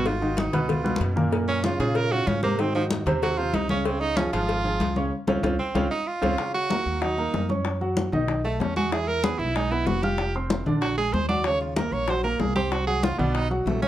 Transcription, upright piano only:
0.06 D#3 D#4 F#4
0.21 D#3 D#4 F#4
0.53 B2 B3 B4
0.84 B2 B3 B4
1.16 A#2 A#3 A#4
1.32 A#2 A#3 A#4
1.63 C#3 C#4 F4
1.79 C#3 C#4 F4
2.11 C#3 C#4 F4
2.43 C3 C4 C5
2.59 D#3 D#4 F#4
2.75 D#3 D#4 F#4
3.07 C3 C4 C5
3.38 C3 C4 C5
3.71 C#3 C#4 C#5
3.87 C#3 C#4 C#5
4.17 F3 F4 G#4
4.33 F3 F4 G#4
4.64 F3 F4 G#4
4.96 C#3 C#4 C#5
5.28 C4 C#4 F4
5.43 C4 C#4 F4
5.75 C4 C#4 F4
6.21 C4 C#4 F4
6.37 C#3 C#4 C#5
6.70 A#3 A#4 A#5
7.01 F#3 F#4 F#5
7.18 A#3 A#4 A#5
7.49 C#4 C#5 C#6
7.81 F#3 F#4 F#5
8.12 D#3 D#4 D#5
8.44 A3 A4 A5
8.77 G#3 G#4 G#5
8.92 E3 E4 E5
9.23 B3 B4 B5
9.56 G#3 G#4 G#5
9.71 B3 B4 B5
10.03 F4 F5 F6
10.36 C4 C5 C6
10.66 D3 D4 D5
10.97 G#3 G#4 G#5
11.29 F#3 F#4 F#5
11.46 C#3 C#4 C#5
11.77 A#3 A#4 A#5
12.08 F#3 F#4 F#5
12.24 A#3 A#4 A#5
12.56 C4 C5 C6
12.87 F#3 F#4 F#5
13.18 B2 B3 B4
13.51 F#3 F#4 F#5
13.82 C#3 C#4 C#5

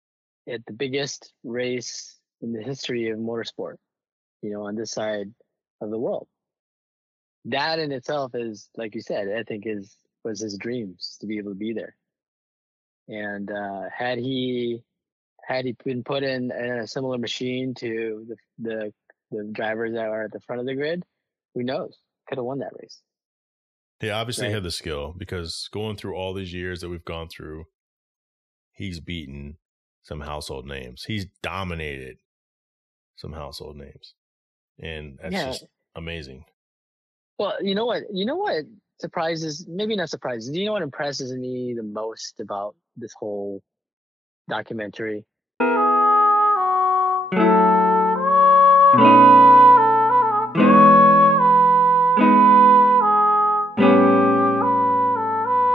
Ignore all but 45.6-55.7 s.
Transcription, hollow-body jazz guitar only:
Already playing: C#3 B3 E4 G#4
47.32 F#3
47.36 A3 E4
48.93 B2
48.98 A3 C#4
49.05 D#4
50.55 E3 G#3
50.59 B3 D#4
52.17 G#3 B3 D#4
53.77 A2 G3 B3
53.82 C#4

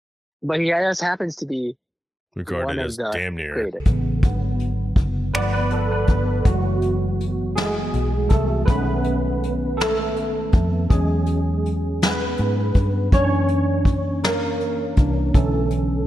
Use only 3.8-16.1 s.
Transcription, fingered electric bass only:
3.86 A1
4.23 G#1
4.96 F#1
5.35 G1
6.09 G1
6.45 F#1
7.94 B1
8.31 C2
8.68 B1
10.54 F2
10.91 E2
12.39 G#2
12.76 G2
13.13 F#2
14.98 C2
15.35 B1

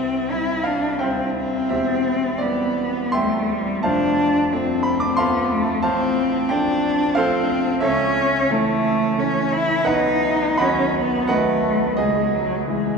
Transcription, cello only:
Already playing: C4
0.31 E4
0.66 D4
1.01 C4
1.37 C4
2.41 B3
3.15 A3
3.51 G3
3.85 D4
4.52 C4
5.19 B3
5.52 A3
5.85 C4
6.50 D4
7.17 C4
7.82 C#4
8.52 A3
9.19 C#4
9.53 E4
9.87 D#4
10.60 C#4
10.96 B3
11.30 A3
12.01 G#3
12.34 F#3
12.69 G#3

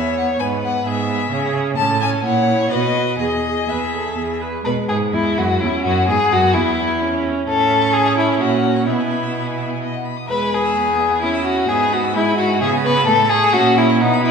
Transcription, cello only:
Already playing: E2
0.40 G#2
0.86 G#2
1.31 C#3
1.78 A2
2.24 A#2
2.71 B2
3.19 E2
3.69 E2
4.18 E2
4.66 B2
4.90 G#2
5.14 E2
5.37 F#2
5.62 E2
5.85 F#2
6.08 G#2
6.32 F#2
6.55 E2
7.48 A2
8.40 A#2
8.87 B2
10.29 E2
11.69 G#2
12.62 C#3
13.07 A2
13.55 A#2
14.01 B2

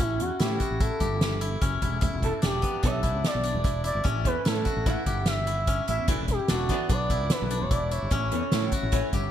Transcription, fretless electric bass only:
0.00 A1
0.20 E2
0.40 A2
0.70 A1
1.01 G1
1.62 F#1
1.82 E1
2.02 E1
2.13 E1
2.43 E1
2.83 B1
3.14 C#2
3.35 B1
3.54 E1
3.95 G1
4.05 A1
4.25 E2
4.46 A2
4.76 A1
5.06 G1
5.88 A1
5.99 E2
6.08 E1
6.20 E1
6.51 E1
6.89 B1
7.20 C#2
7.42 B1
7.62 E1
8.02 G1
8.11 A1
8.33 E2
8.53 A2
8.83 A1
9.13 G1

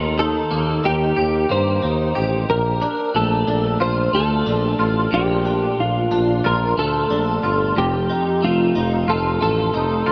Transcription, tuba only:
Already playing: D#2
0.52 D#2
0.84 D#2
1.17 D#2
1.50 G2
1.83 D#2
2.16 A1
2.49 A#1
3.15 A#1
3.47 A#1
3.80 A#1
4.13 D2
4.46 A#1
4.79 A1
5.12 A#1
5.78 A#1
6.11 A#1
6.45 A#1
6.77 D2
7.10 A#1
7.43 G1
7.77 F1
8.42 F1
8.75 F1
9.08 F1
9.41 A1
9.74 F1
10.06 D2

